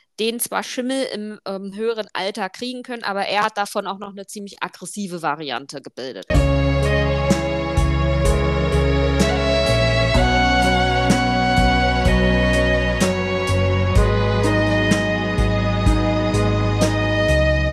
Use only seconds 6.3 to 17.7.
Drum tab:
HH |x-x-x-x-x-x-x-x-|x-x-x-x-x-x-x-x-|x-xxx-x-x-x-x-x-|
SD |----o-------o---|----o-------o---|----o-------o---|
BD |o-----o-o-------|o-----o-o-------|o-----o-o-------|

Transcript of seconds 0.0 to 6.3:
den zwar Schimmel im ähm, höheren Alter kriegen können, aber er hat davon auch noch eine ziemlich aggressive Variante gebildet.